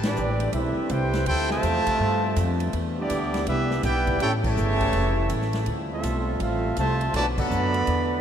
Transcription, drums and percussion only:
0.03 snare medium
0.03 ride medium
0.16 hi-hat pedal medium
0.40 ride medium
0.53 kick soft
0.53 ride medium
0.89 kick soft
0.89 hi-hat pedal medium
0.89 ride medium
1.13 snare medium
1.13 ride medium
1.26 kick soft
1.26 ride medium
1.50 snare medium
1.63 kick soft
1.63 hi-hat pedal medium
1.63 ride medium
1.87 kick medium
1.87 ride medium
2.00 kick soft
2.36 kick soft
2.36 hi-hat pedal medium
2.36 ride medium
2.60 ride medium
2.73 kick soft
2.73 ride medium
3.10 kick soft
3.10 hi-hat pedal medium
3.10 ride medium
3.34 snare medium
3.34 ride medium
3.47 kick soft
3.47 ride medium
3.71 snare soft
3.83 kick soft
3.83 snare soft
3.83 hi-hat pedal medium
3.83 ride medium
4.07 kick medium
4.07 ride medium
4.20 kick soft
4.20 ride medium
4.44 kick medium
4.44 crash medium
4.57 hi-hat pedal medium
4.81 kick medium
4.81 ride medium
4.93 kick soft
4.93 ride medium
5.30 kick soft
5.30 hi-hat pedal medium
5.30 ride medium
5.42 snare soft
5.53 snare medium
5.53 ride medium
5.66 kick soft
5.66 ride medium
6.03 kick soft
6.03 hi-hat pedal medium
6.03 ride medium
6.40 kick soft
6.40 ride medium
6.77 kick soft
6.77 hi-hat pedal medium
6.77 ride medium
7.01 ride medium
7.14 kick soft
7.14 snare soft
7.14 ride medium
7.38 kick medium
7.38 crash medium
7.51 hi-hat pedal medium
7.74 ride medium
7.87 kick soft
7.87 ride medium

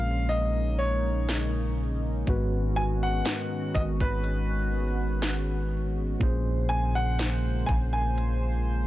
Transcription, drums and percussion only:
0.31 closed hi-hat medium
1.29 snare loud
1.29 closed hi-hat medium
2.27 kick loud
2.27 closed hi-hat medium
3.25 snare loud
3.25 closed hi-hat medium
3.75 kick loud
3.75 closed hi-hat medium
4.00 kick loud
4.24 closed hi-hat medium
5.22 snare loud
5.22 closed hi-hat medium
6.21 kick loud
6.21 closed hi-hat medium
7.19 snare loud
7.19 closed hi-hat medium
7.69 kick loud
7.69 closed hi-hat medium
8.18 closed hi-hat medium

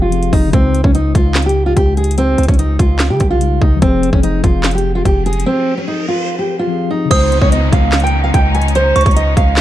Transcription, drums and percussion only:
0.12 closed hi-hat medium
0.23 closed hi-hat soft
0.33 kick loud
0.33 open hi-hat medium
0.53 kick loud
0.53 closed hi-hat medium
0.75 closed hi-hat medium
0.84 kick loud
0.95 closed hi-hat medium
1.15 kick medium
1.15 closed hi-hat medium
1.35 snare loud
1.35 clap loud
1.35 closed hi-hat medium
1.42 closed hi-hat medium
1.49 closed hi-hat medium
1.77 kick medium
1.77 closed hi-hat medium
1.97 closed hi-hat soft
2.04 closed hi-hat medium
2.11 closed hi-hat medium
2.18 closed hi-hat medium
2.38 closed hi-hat medium
2.43 closed hi-hat medium
2.48 kick loud
2.48 closed hi-hat medium
2.54 closed hi-hat soft
2.59 closed hi-hat medium
2.79 kick loud
2.79 closed hi-hat medium
2.99 snare loud
2.99 clap loud
2.99 closed hi-hat medium
3.20 kick medium
3.20 closed hi-hat medium
3.41 closed hi-hat medium
3.62 kick loud
3.82 kick loud
3.82 closed hi-hat medium
4.03 closed hi-hat medium
4.13 kick medium
4.23 closed hi-hat medium
4.44 kick loud
4.44 closed hi-hat medium
4.64 snare loud
4.64 clap loud
4.64 closed hi-hat medium
4.71 closed hi-hat medium
4.78 closed hi-hat medium
5.05 kick medium
5.05 closed hi-hat medium
5.26 closed hi-hat soft
5.33 closed hi-hat medium
5.40 closed hi-hat medium
7.11 kick loud
7.11 closed hi-hat medium
7.11 crash loud
7.32 closed hi-hat medium
7.42 kick loud
7.52 closed hi-hat medium
7.72 kick loud
7.72 closed hi-hat medium
7.92 snare loud
7.92 clap medium
7.92 closed hi-hat medium
8.00 closed hi-hat medium
8.07 closed hi-hat medium
8.34 kick medium
8.34 closed hi-hat medium
8.55 closed hi-hat medium
8.62 closed hi-hat medium
8.68 closed hi-hat medium
8.75 closed hi-hat medium
8.96 closed hi-hat medium
9.01 closed hi-hat medium
9.06 kick loud
9.06 closed hi-hat medium
9.11 closed hi-hat soft
9.17 closed hi-hat medium
9.37 kick loud
9.37 closed hi-hat medium
9.57 snare loud
9.57 clap loud
9.57 closed hi-hat medium

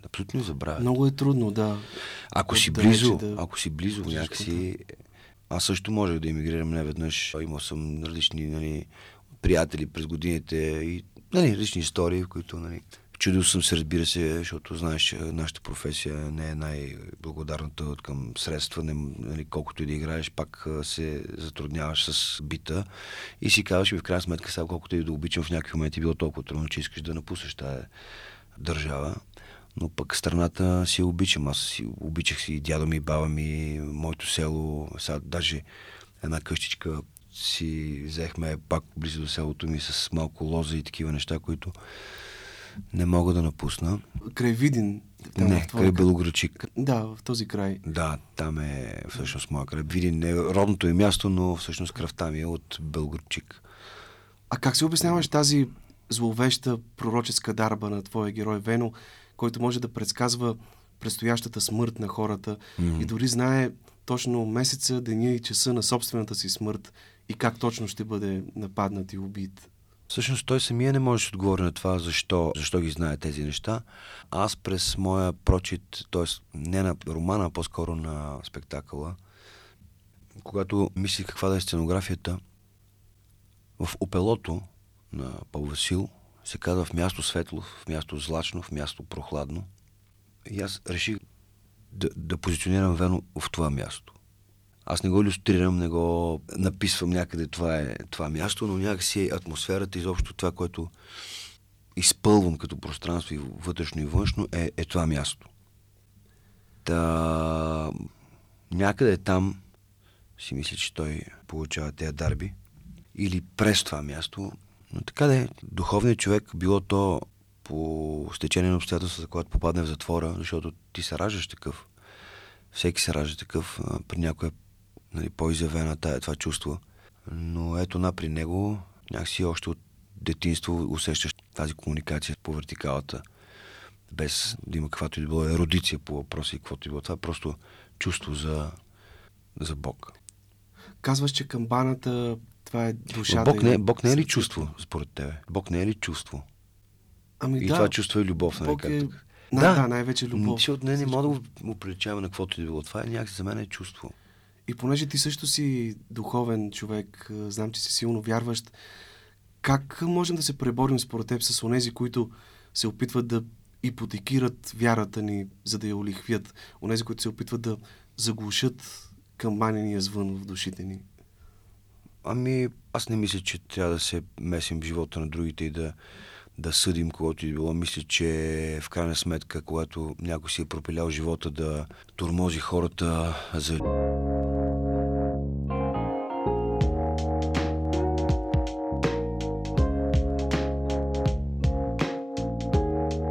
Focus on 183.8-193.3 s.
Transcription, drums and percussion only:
186.81 kick loud
186.81 closed hi-hat medium
187.18 closed hi-hat medium
187.42 closed hi-hat soft
187.55 finger snap medium
187.55 snare loud
187.55 closed hi-hat medium
187.93 closed hi-hat medium
188.18 closed hi-hat soft
188.29 kick medium
188.29 closed hi-hat medium
188.54 kick loud
188.67 closed hi-hat medium
189.03 finger snap medium
189.03 snare loud
189.03 closed hi-hat medium
189.41 closed hi-hat medium
189.65 closed hi-hat soft
189.78 kick loud
189.78 closed hi-hat medium
190.14 kick loud
190.14 closed hi-hat medium
190.39 closed hi-hat soft
190.51 finger snap medium
190.51 snare loud
190.51 closed hi-hat medium
190.90 closed hi-hat medium
191.14 closed hi-hat soft
191.26 kick medium
191.26 closed hi-hat medium
191.64 kick medium
191.64 closed hi-hat medium
191.99 finger snap medium
191.99 snare loud
191.99 closed hi-hat medium
192.37 closed hi-hat medium
192.60 closed hi-hat soft
192.73 kick loud
192.73 closed hi-hat medium
193.11 closed hi-hat medium

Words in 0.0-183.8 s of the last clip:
Абсолютно ги забравят. Много е трудно, да. Ако си близо, да... ако си близо някакси, аз също можех да иммигрирам не веднъж. Имал съм различни нали, приятели през годините и нали, различни истории, в които нали, Чудил съм се, разбира се, защото знаеш, нашата професия не е най-благодарната от към средства, не, нали, колкото и да играеш, пак се затрудняваш с бита и си казваш, в крайна сметка, сега колкото и да обичам в някакви моменти, било толкова трудно, че искаш да напуснеш тази държава. Но пък страната си обичам. Аз си обичах си дядо ми, баба ми, моето село. Сега даже една къщичка си взехме пак близо до селото ми с малко лоза и такива неща, които не мога да напусна. Край Видин? Там не, край край Белограчик. Да, в този край. Да, там е всъщност моя край. Видин е родното е място, но всъщност кръвта ми е от Белограчик. А как си обясняваш тази зловеща пророческа дарба на твоя герой Вено, който може да предсказва предстоящата смърт на хората mm-hmm. и дори знае точно месеца, деня и часа на собствената си смърт и как точно ще бъде нападнат и убит? Всъщност той самия не може да отговори на това, защо, защо ги знае тези неща. Аз през моя прочит, т.е. не на романа, а по-скоро на спектакъла, когато мислих каква да е сценографията, в опелото на Павел Васил се казва в място светло, в място злачно, в място прохладно. И аз реших да, да позиционирам Вено в това място. Аз не го иллюстрирам, не го написвам някъде това е това място, но някакси атмосферата, изобщо това, което изпълвам като пространство и вътрешно и външно е, е това място. Та, някъде там си мисля, че той получава тези дарби или през това място. Но така да е, духовният човек, било то по стечение на обстоятелствата, когато попадне в затвора, защото ти се раждаш такъв. Всеки се ражда такъв. При някой е нали, по-изявена тая, това чувство. Но ето на при него някакси още от детинство усещаш тази комуникация по вертикалата, без да има каквато и да било еродиция по въпроси и каквото и било. Това е просто чувство за, за Бог. Казваш, че камбаната това е душата. Бог не, Бог не е ли чувство, според тебе? Бог не е ли чувство? Ами и да. това чувство е любов, нали? Бог е... Да, да, най-вече любов. Защото не, не мога да го на каквото и да било. Това е някакси за мен е чувство. И понеже ти също си духовен човек, знам, че си силно вярващ, как можем да се преборим според теб с онези, които се опитват да ипотекират вярата ни, за да я олихвят, онези, които се опитват да заглушат камбанения звън в душите ни? Ами, аз не мисля, че трябва да се месим в живота на другите и да да съдим когото и било. Мисля, че в крайна сметка, когато някой си е пропилял живота да турмози хората за